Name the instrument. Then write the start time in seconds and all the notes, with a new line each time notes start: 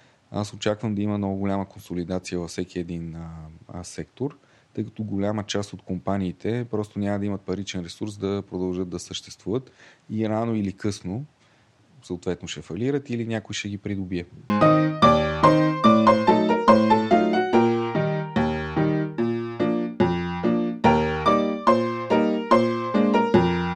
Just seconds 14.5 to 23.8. honky-tonk piano
14.61 D#3 C4 D#4 D#5 D#6
15.02 D#2 D5 D6
15.43 D#3 C4 D#4 C5 C6
15.84 A2 D5 D6
16.07 C5 C6
16.27 F#3 A3 D#4 A4 A5
16.49 A#4 A#5
16.68 A2 C5 C6
16.90 A4 A5
17.11 F#3 A3 D#4 F4 F5
17.33 F#4 F#5
17.53 A#2 A#4 G5 A#5
17.95 D#3 G3 D#4
18.36 D#2
18.76 D#3 G3 D#4
19.18 A#2
19.59 F3 A#3 D4
20.00 F2
20.43 F3 A#3 D4
20.84 D#2 A#4 G5 A#5
21.26 G3 A#3 D#4 D5 D6
21.67 A#2 C5 C6
22.10 G3 A#3 D#4 A#4 A#5
22.51 A#2 C5 C6
22.94 G#3 A#3 D4
23.14 A#4 A#5
23.34 F2